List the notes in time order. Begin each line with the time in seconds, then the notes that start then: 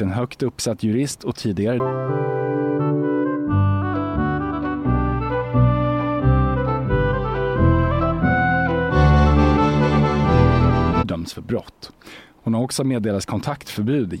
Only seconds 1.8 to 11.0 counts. Already playing: C3 G3 G4 E5
1.85 E4 G4 A5
2.07 D3 B4 G5
2.32 D4
2.55 D4 G4
2.78 D3 F#4 A4
3.02 D4 B4
3.25 D4 F#4 C5
3.47 G1 G2 D4
3.71 D3
3.83 F#4
3.94 B3 D4 E4 B4 D5
4.16 D2 B3 D4 F#4
4.39 G4
4.53 E4
4.62 D4 F#4 B4 D5
4.84 B1 B2 D4 G4
5.07 G3
5.21 A4
5.31 B3 D4 B4 G5
5.53 B1 B2 D4 D5
5.76 G4
5.98 D4 B4 G5
6.20 C2 C3 C4 G4
6.45 G3
6.56 B4
6.67 B3 E4 A4 B4 G5
6.88 G1 G2 E4 G4 B4
7.12 G4 C5
7.24 A4
7.34 E4 B4 G5
7.56 E1 E2 E3 E4 C5
7.79 C4
7.91 D5
8.00 E4 C5 E5 G5
8.23 E1 E2 C4 G4 F#5
8.47 C5
8.68 E4 G4 B4 C5 G5
8.91 D2 D3 D4 F#4 C5 A5
9.14 A3 F#4 C5 A5
9.26 A4
9.36 C4 F#4 G4 C5 A5
9.58 D2 F#4 A4 C5 A5
9.80 F#4 A4 B4 C5 A5
9.92 G4
10.02 F#4 A4 C5 A5
10.25 E1 E2 E3 E4 G4 B4 G5
10.48 B3 E4 B4 G5
10.60 A4
10.70 E4 G4 B4 G5
10.92 E1 E2 B3 E4 G4 A4 B4 G5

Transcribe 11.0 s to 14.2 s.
dömts för brott. Hon har också meddelats kontaktförbud